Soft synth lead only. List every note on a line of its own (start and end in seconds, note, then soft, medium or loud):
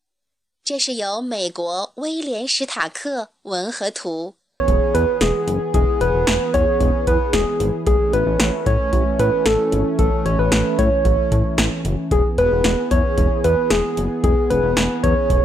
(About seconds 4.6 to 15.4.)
4.60 4.96 C#5 loud
4.94 5.23 B4 loud
5.21 5.61 G#4 medium
5.74 6.03 G#4 loud
6.01 6.55 B4 loud
6.54 7.09 C#5 loud
7.07 7.35 B4 loud
7.34 7.73 G#4 medium
7.87 8.15 G#4 loud
8.13 8.68 B4 loud
8.67 9.19 C#5 loud
9.19 9.48 B4 medium
9.46 9.86 A4 medium
9.99 10.27 A4 loud
10.26 10.41 C#5 loud
10.39 10.80 B4 medium
10.79 11.85 C#5 loud
12.12 12.24 G#4 loud
12.38 12.88 B4 loud
12.91 13.40 C#5 loud
13.44 13.72 B4 loud
13.71 14.10 G#4 medium
14.24 14.52 G#4 loud
14.50 15.05 B4 loud
15.03 15.44 C#5 loud